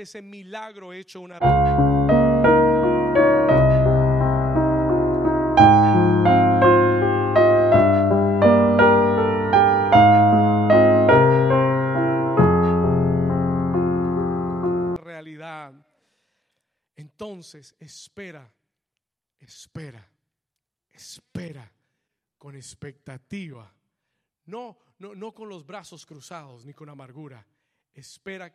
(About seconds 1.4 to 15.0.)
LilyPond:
\new Staff \with { instrumentName = "Grand piano" } { \time 12/8 \key c \phrygian \tempo 4. = 56 << { f''4 ees''8 bes'4 des''8 ees''4. r4. | \key f \minor g''4 f''8 c''4 ees''8 e''4 d''8 bes'4 g''8 | f''4 ees''8 bes'8 c''4 aes'2~ aes'8 r8 | } \\ { des,8 des8 bes8 ees'8 f'8 ees'8 c,8 c8 c'8 ees'8 f'8 ees'8 | aes,8 f8 c'8 f'8 g'8 f'8 g,8 g8 bes8 g'8 a'8 g'8 | aes,8 aes8 <c' f'>8 c8 c'8 <c' e'>8 f,8 c8 c'8 f'8 g'8 f'8 | } >> }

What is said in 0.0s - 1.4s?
ese milagro hecho una